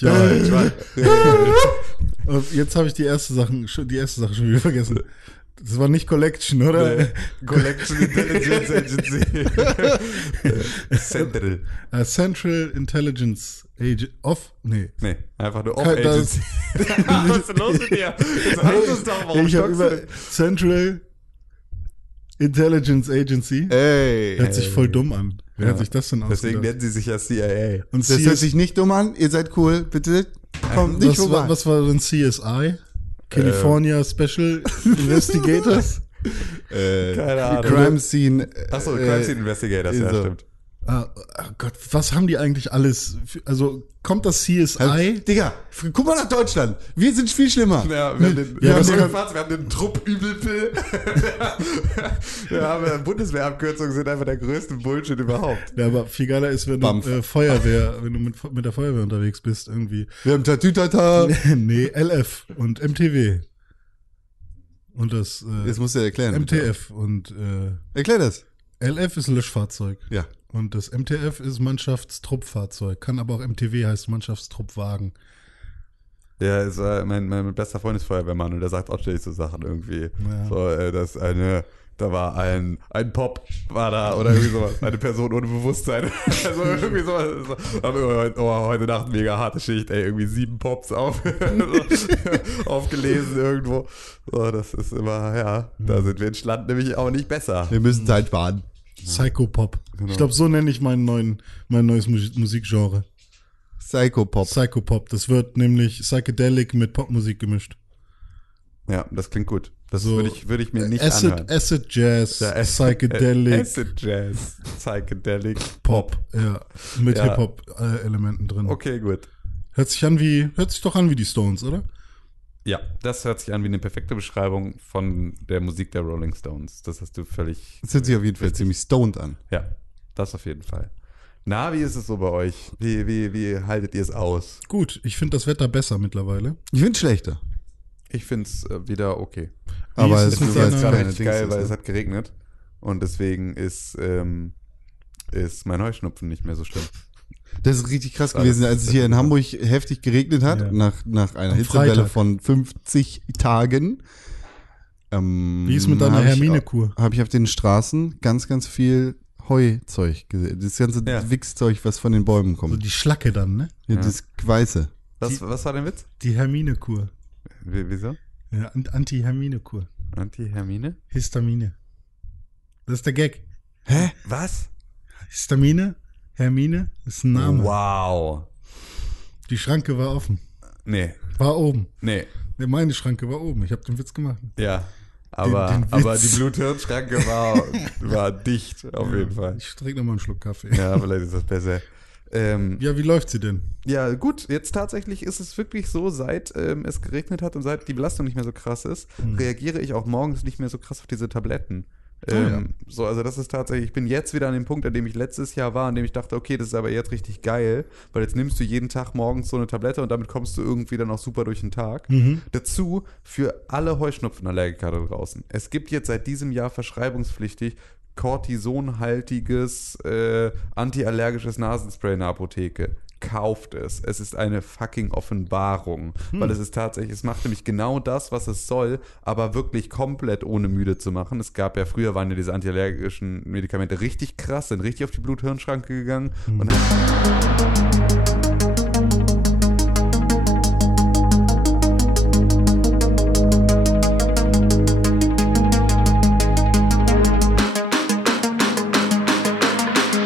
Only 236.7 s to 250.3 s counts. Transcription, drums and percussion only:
236.74 closed hi-hat medium
236.74 crash medium
236.91 closed hi-hat medium
237.08 closed hi-hat medium
237.25 closed hi-hat medium
237.42 closed hi-hat medium
237.59 closed hi-hat medium
237.76 closed hi-hat medium
237.92 closed hi-hat medium
238.09 closed hi-hat medium
238.26 closed hi-hat medium
238.43 closed hi-hat medium
238.60 closed hi-hat medium
238.77 closed hi-hat medium
238.94 closed hi-hat medium
239.11 closed hi-hat medium
239.28 closed hi-hat medium
239.45 closed hi-hat medium
239.62 closed hi-hat medium
239.79 closed hi-hat medium
239.96 closed hi-hat medium
240.13 closed hi-hat medium
240.30 closed hi-hat medium
240.47 closed hi-hat medium
240.64 closed hi-hat medium
240.81 closed hi-hat medium
240.98 closed hi-hat medium
241.15 closed hi-hat medium
241.32 closed hi-hat medium
241.48 closed hi-hat medium
241.65 closed hi-hat medium
241.82 closed hi-hat medium
241.99 closed hi-hat medium
242.16 closed hi-hat medium
242.33 closed hi-hat medium
242.50 closed hi-hat medium
242.67 closed hi-hat medium
242.84 closed hi-hat medium
243.01 closed hi-hat medium
243.18 closed hi-hat medium
243.35 closed hi-hat medium
243.52 closed hi-hat medium
243.69 closed hi-hat medium
243.86 closed hi-hat medium
244.03 closed hi-hat medium
244.20 closed hi-hat medium
244.37 closed hi-hat medium
244.54 closed hi-hat medium
244.70 closed hi-hat medium
244.87 closed hi-hat medium
245.04 closed hi-hat medium
245.21 closed hi-hat medium
245.38 closed hi-hat medium
245.55 closed hi-hat medium
245.72 closed hi-hat medium
245.89 closed hi-hat medium
246.06 closed hi-hat medium
246.23 closed hi-hat medium
246.40 closed hi-hat loud
246.57 closed hi-hat medium
246.74 closed hi-hat medium
246.91 closed hi-hat medium
247.08 closed hi-hat medium
247.25 closed hi-hat medium
247.42 closed hi-hat medium
247.58 snare soft
247.58 closed hi-hat medium
247.75 closed hi-hat medium
247.92 snare soft
247.92 closed hi-hat medium
248.09 cross-stick soft
248.09 closed hi-hat loud
248.26 cross-stick soft
248.26 snare medium
248.26 closed hi-hat medium
248.43 closed hi-hat loud
248.60 snare medium
248.60 closed hi-hat medium
248.77 cross-stick soft
248.77 closed hi-hat loud
248.94 snare medium
248.94 closed hi-hat medium
249.11 closed hi-hat loud
249.28 snare medium
249.28 closed hi-hat medium
249.45 cross-stick soft
249.45 closed hi-hat medium
249.62 snare medium
249.62 closed hi-hat medium
249.70 cross-stick soft
249.79 closed hi-hat medium
249.87 cross-stick soft
249.96 snare medium
249.96 closed hi-hat medium
250.13 closed hi-hat medium

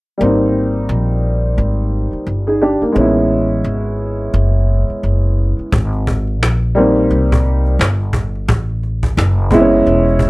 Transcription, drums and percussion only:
5.72 cajon bass loud
5.93 cajon slap soft
6.07 cajon bass medium
6.27 cajon slap soft
6.43 cajon slap loud
6.63 cajon slap soft
6.76 cajon slap soft
6.96 cajon slap soft
7.11 cajon slap soft
7.32 cajon bass medium
7.45 cajon slap soft
7.65 cajon slap soft
7.81 cajon slap loud
8.00 cajon slap soft
8.13 cajon bass medium
8.35 cajon slap soft
8.49 cajon bass loud
8.69 cajon slap soft
8.83 cajon slap soft
9.03 cajon bass medium
9.18 cajon slap loud
9.39 cajon slap soft
9.51 cajon bass medium
9.71 cajon slap soft
9.86 cajon slap soft
10.06 cajon slap soft
10.08 cajon slap soft
10.19 cajon bass medium

